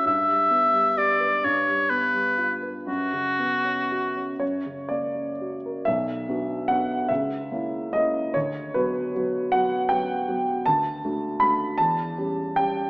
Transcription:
X:1
M:6/8
L:1/16
Q:3/8=48
K:Bm
V:1 name="Oboe"
e4 d2 c2 B2 z2 | F6 z6 | z12 | z12 |
z12 |]
V:2 name="Grand piano"
z12 | z6 c2 d4 | e4 f2 e4 ^d2 | c2 B4 f2 g4 |
a4 b2 a4 g2 |]
V:3 name="Grand piano"
G,, G, B, G, G B G,, G, B, G, =F B | F,, C, B, C F C F,, C, ^A, C F ^A | B,,,2 [B,DF]2 [B,DF]2 C,,2 [^A,CE]2 [A,CE]2 | D,,2 [F,B,F]2 [F,B,F]2 [F,B,F]2 [F,B,F]2 [F,B,F]2 |
D,,2 [A,DF]2 [A,DF]2 E,,2 [G,CG]2 [G,CG]2 |]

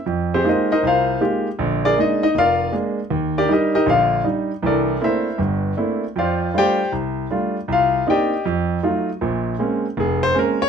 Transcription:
X:1
M:4/4
L:1/8
Q:"Swing" 1/4=158
K:Fm
V:1 name="Grand piano"
z [CGAc] [EBce] [EBce] [FBcf]2 z2 | z [=DAB=d] [Ee] [Ee] [FBdf]2 z2 | z [=DGB=d] [EGBe] [EGBe] [Ff]2 z2 | [=D=AB=d]2 [=EBc=e]2 z4 |
[Fc=df]2 [Gcdg]2 z4 | [Ff]2 [G=deg]2 z4 | z4 A c B d |]
V:2 name="Grand piano"
F,,2 [A,B,EFG] z C,,2 [A,B,EFG] z | [B,,,=D,]2 [A,B,=D] z F,,,2 [A,B,D] z | E,,2 [G,=DE] z [B,,,=D,]2 [G,DE] z | [C,,=E,]2 [=A,B,C=D=E] z [G,,,G,,]2 [A,B,CDE] z |
F,,2 [G,=A,=DF] z C,,2 [G,A,DF] z | C,,2 [B,C=DE] z F,,2 [_G,=A,EF] z | [B,,,B,,]2 [A,B,CD] z F,,,2 [A,B,CD] z |]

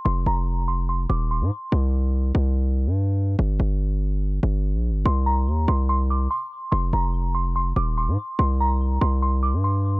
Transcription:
X:1
M:4/4
L:1/16
Q:1/4=144
K:Cm
V:1 name="Synth bell"
c'2 b4 c'2 c'2 d'2 c'4 | z16 | z16 | c'2 b4 c'2 c'2 d'2 c'4 |
c'2 b4 c'2 c'2 d'2 c'4 | c'2 b4 c'2 c'2 d'2 c'4 |]
V:2 name="808-style bass" clef=bass
F,,,2 F,,,8 E,,,3 A,, z2 | C,,6 C,,4- C,, G,,4- G,, | G,,,2 G,,,8 G,,,3 B,,,3/2 G,,,3/2 | C,,4 E,,2 C,,6 z4 |
F,,,2 F,,,8 E,,,3 A,, z2 | C,,6 C,,4- C,, G,,4- G,, |]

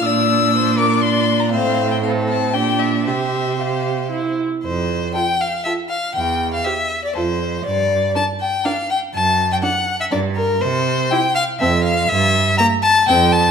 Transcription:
X:1
M:3/4
L:1/16
Q:1/4=121
K:F
V:1 name="Violin"
d4 c2 B2 d4 | c4 A4 G4 | c8- c2 z2 | c4 g2 f2 e2 f2 |
g3 f e3 d c4 | d4 a2 g2 f2 g2 | a3 g ^f3 e d2 B2 | c4 g2 f2 e2 f2 |
e4 b2 a2 g2 a2 |]
V:2 name="Violin"
e'6 d'2 c'3 b | f3 g f2 a2 g2 e2 | e4 f4 z4 | z4 A4 A4 |
z4 c4 A4 | z4 B4 B4 | z4 A4 B4 | z4 G4 A4 |
z4 B4 A4 |]
V:3 name="Viola"
D12 | C4 C4 D4 | G4 G4 E2 z2 | z4 F4 F4 |
z4 G4 F4 | z4 D4 D4 | z4 D4 D4 | z4 E4 C4 |
z4 B,4 C4 |]
V:4 name="Cello" clef=bass
B,,12 | A,,8 B,,4 | C,8- C,2 z2 | F,,4 z8 |
E,,4 z4 F,,4 | G,,4 z8 | ^F,,4 z4 G,,4 | C,4 z4 F,,4 |
G,,4 z4 F,,4 |]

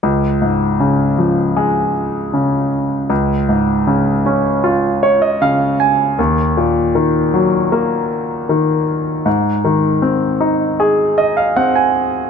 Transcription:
X:1
M:4/4
L:1/16
Q:1/4=78
K:Db
V:1 name="Grand piano"
z16 | z8 z2 d e f2 a2 | z16 | z8 z2 e f g a3 |]
V:2 name="Grand piano" clef=bass
D,,2 A,,2 D,2 F,2 A,4 D,4 | D,,2 A,,2 D,2 D2 F4 D,4 | E,,2 B,,2 E,2 G,2 B,4 E,4 | A,,2 E,2 C2 E2 A4 C4 |]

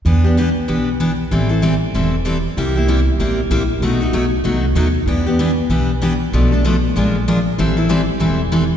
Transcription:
X:1
M:4/4
L:1/8
Q:"Swing" 1/4=191
K:Em
V:1 name="Steel-string acoustic guitar"
[E,B,DG] [B,DG] [E,B,DG] z [E,B,DG] z [E,B,DG] z | [E,G,CEA] [CEA] [E,G,CEA] z [E,G,CEA] z [E,G,CEA] z | [C,G,_B,EG] [B,EG] [C,G,B,EG] z [C,G,B,EG] z [C,G,B,EG] z | [B,,F,A,^DF] [A,DF] [B,,F,A,DF] z [B,,F,A,DF] z [B,,F,A,DF] z |
[E,B,DG] [B,DG] [E,B,DG] z [E,B,DG] z [E,B,DG] z | [B,,=F,A,DA] [A,DA] [B,,F,A,DA] z [^E,^G,D^E^A] z [E,G,DEA] z | [E,G,CEA] [CEA] [E,G,CEA] z [E,G,CEA] z [E,G,CEA] z |]
V:2 name="Upright bass" clef=bass
E,,4 B,,,4 | A,,,4 E,,,4 | C,,4 A,,,2 _B,,,2 | B,,,2 B,,,2 C,,2 ^D,,2 |
E,,4 B,,,4 | B,,,4 ^A,,,4 | A,,,4 E,,,4 |]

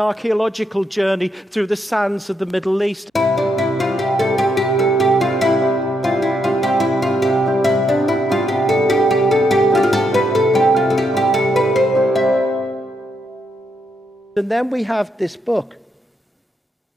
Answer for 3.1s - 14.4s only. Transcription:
X:1
M:11/8
L:1/16
Q:1/4=147
K:C
V:1 name="Oud"
E2 D2 E2 F2 G2 A2 G2 G2 A2 G2 F2 | E6 F2 E2 F2 G2 E2 F2 G4 | E2 D2 E2 F2 G2 A2 G2 G2 A2 G2 F/2 G/2 F | A2 B2 A2 G2 F3/2 A/2 G2 G2 A2 B2 c4 |
e2 z16 z4 |]
V:2 name="Hammered dulcimer"
z2 [G,CEG]2 z2 [G,CEG]2 z2 [G,CEG]2 [G,CEG]2 z2 [G,CEG]2 z2 [G,CEG]2 | z2 [G,CEG]2 z2 [G,CEG]2 z2 [G,CEG]2 [G,CEG]2 z2 [G,CEG]2 z2 [G,CEG]2 | z2 [G,B,DG]2 z2 [G,B,DG]2 z2 [G,B,DG]2 [G,B,DG]2 z2 [G,B,DG]2 z2 [G,B,DG]2 | z2 [G,CEG]2 z2 [G,CEG]2 z2 [G,CEG]2 [G,CEG]2 z2 [G,CEG]2 z2 [G,CEG]2 |
[G,CEG]2 z16 z4 |]
V:3 name="Hammered dulcimer" clef=bass
C,4 C,4 C,4 z2 C,4 C,4 | C,4 C,4 C,4 z2 C,4 C,4 | C,4 C,4 C,4 z2 C,4 C,4 | C,4 C,4 C,4 z2 C,4 C,4 |
z16 z6 |]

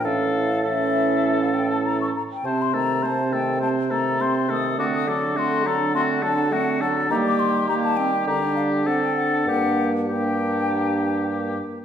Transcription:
X:1
M:4/4
L:1/16
Q:1/4=102
K:Aphr
V:1 name="Flute"
f4 e4- e f g a b ^c' b g | [K:Gm] a c' b2 a2 g2 a2 b2 c'2 e'2 | d' e' d'2 c'2 b2 c'2 a2 ^f2 a2 | b d' c'2 b a g2 b2 f2 ^f g f2 |
^f3 z g8 z4 |]
V:2 name="Oboe"
A4 A8- A2 z2 | [K:Gm] c2 A2 c2 A2 c2 A2 c2 A2 | ^F2 A2 F2 A2 F2 A2 F2 A2 | G4 G4 G4 A4 |
G4 G8- G2 z2 |]
V:3 name="Clarinet"
^C4 C8- C2 z2 | [K:Gm] C2 A,2 C2 A,2 C2 A,2 C2 A,2 | C2 D2 C2 D2 C2 D2 C2 D2 | B,4 B,2 C2 D4 D4 |
D4 D8- D2 z2 |]
V:4 name="French horn" clef=bass
E,4 E,8- E,2 z2 | [K:Gm] C,2 E,2 C,2 E,2 C,2 E,2 C,2 E,2 | A,2 ^F,2 A,2 F,2 A,2 F,2 A,2 F,2 | G,4 G,4 G,4 C4 |
B,4 B,8- B,2 z2 |]
V:5 name="Bassoon" clef=bass
A,,12- A,,2 z2 | [K:Gm] C,16 | D,16 | E,8 D,8 |
G,,12- G,,2 z2 |]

